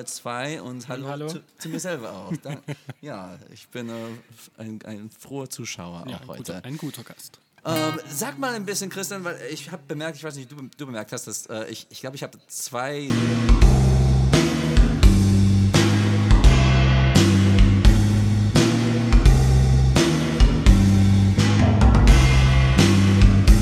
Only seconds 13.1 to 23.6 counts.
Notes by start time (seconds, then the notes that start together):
Already playing: A#2
13.49 kick
13.61 C2, kick, open hi-hat
14.32 D#2, snare, open hi-hat
14.77 kick
15.03 G2, kick, open hi-hat
15.73 G#2, snare, open hi-hat
16.31 kick
16.44 C2, kick, crash
17.14 G2, snare, open hi-hat
17.59 kick
17.84 G#2, kick, open hi-hat
18.54 A#2, snare, open hi-hat
19.13 kick
19.25 C2, kick, open hi-hat
19.94 D#2, snare, open hi-hat
20.40 kick
20.66 G2, kick, open hi-hat
21.36 G#2, snare
21.59 high tom
21.81 mid tom
21.95 floor tom
22.07 C2, kick, open hi-hat, crash
22.76 G2, snare, open hi-hat
23.22 kick
23.47 G#2, kick, open hi-hat